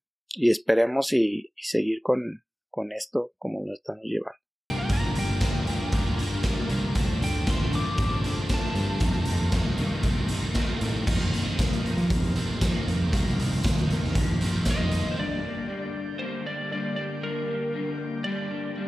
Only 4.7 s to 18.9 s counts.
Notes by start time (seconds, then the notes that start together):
Already playing: C2 G2 D3 F3 G3 A#3 D4 G4 A#4 F5
4.78 G5
4.89 G1 G2 D3 F3 G3 A#3 D4 A#4, kick, closed hi-hat
4.93 A#5
5.14 G1 G2 D3 F3 G3 A#3 D4 A#4, closed hi-hat
5.19 G5
5.39 G2 D3 F3 G3 A#3 D4 A#4, kick, snare, closed hi-hat
5.55 D2
5.66 G2 D3 F3 G3 A#3 D4 A#4, closed hi-hat
5.91 D2 G2 D3 F3 G3 A#3 D4 A#4, kick, closed hi-hat
6.17 G2 D3 F3 G3 A#3 D4 A#4, closed hi-hat
6.43 G2 D3 F3 G3 A#3 D4 A#4, kick, snare, closed hi-hat
6.68 C2 G2 D3 F3 G3 A#3 D4 A#4, closed hi-hat
6.93 D2 D3 F3 A3 C4 D4 A4, kick, closed hi-hat
6.99 A4 C5
7.19 D2 D3 F3 C4 D4 A4, closed hi-hat
7.23 A3 G5
7.45 D3 F3 A3 C4 D4 A4, kick, snare, closed hi-hat
7.50 C6
7.60 A1
7.72 D3 F3 A3 C4 D4 A4 D6, closed hi-hat
7.96 A1 D3 F3 A3 C4 D4 A4, kick, closed hi-hat
8.22 D3 F3 C4 D4 A4, closed hi-hat
8.27 A3
8.48 D3 F3 A3 C4 D4 A4, kick, snare, closed hi-hat
8.54 A5
8.75 G2 D3 F3 A3 C4 D4 A4, closed hi-hat
9.00 F2 C3 D#3 A3 A#3 C4 D#4 A#4, kick, closed hi-hat
9.25 F2 C3 D#3 A3 A#3 C4 D#4, closed hi-hat
9.51 F2 C3 D#3 A3 A#3 D#4, kick, snare, closed hi-hat
9.56 C4
9.66 C2
9.78 F2 C3 D#3 A3 A#3 C4 D#4, closed hi-hat
10.03 C2 F2 C3 D#3 A3 A#3 C4 D#4, kick, closed hi-hat
10.28 F2 C3 D#3 A3 A#3 C4 D#4, closed hi-hat
10.54 F2 C3 D#3 A3 A#3 D#4, kick, snare, closed hi-hat
10.58 C4
10.81 F2 A2 C3 D#3 A3 A#3 C4 D#4, closed hi-hat
11.05 F2 C3 D#3 A#3 D#4 A#4 C5 F5, kick, crash
11.10 C4
11.34 closed hi-hat
11.59 C2, kick, snare, closed hi-hat, tambourine
11.73 closed hi-hat
11.82 F2 C3 D#3 A#3 D#4, closed hi-hat
11.97 F3, closed hi-hat
12.10 F2, kick, closed hi-hat
12.24 closed hi-hat
12.36 F2 C3 D#3 A3 C4, closed hi-hat
12.59 F2 C3 D#3 F3 A#3 D#4, kick, snare, closed hi-hat, tambourine
12.65 C4
12.87 F2, closed hi-hat
13.12 C2 F2 C3 D#3 A#3 C4 D#4, kick, closed hi-hat
13.27 closed hi-hat
13.39 closed hi-hat
13.52 closed hi-hat
13.64 D#2, kick, snare, closed hi-hat, tambourine
13.78 closed hi-hat
13.88 F2 C3 D#3 A#3 D#4, closed hi-hat
14.03 D#2, snare
14.15 F3, kick, closed hi-hat
14.41 F2 C3 D#3 A3 C4, closed hi-hat
14.65 F2 C3 D#3 A#3 C4 D#4, kick, snare, closed hi-hat, tambourine
14.71 D#5
14.79 F2
14.91 closed hi-hat
15.11 C5
15.17 G2 D3 G3 A#3 D4 G4 A#4 D5 G5
15.43 G3 A#3 D4
15.68 D3 G3 A#3 D4
16.19 G2 D3 G3 A#3 D4 C5
16.45 G3 A#3 D4 D5
16.71 D3 G3 A#3 D4 D5
16.96 G3 A#3 D4 D5
17.21 G2 D3 G3 A#3 D4 A#4
17.48 G3 A#3 D4
17.74 D3 G3 A#3 D4
18.24 G2 D3 G3 A#3 D4 D5
18.50 G3 A#3 D4
18.76 D3 G3 A#3 D4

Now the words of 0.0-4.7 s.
y esperemos y, seguir con, con esto como lo estamos llevando.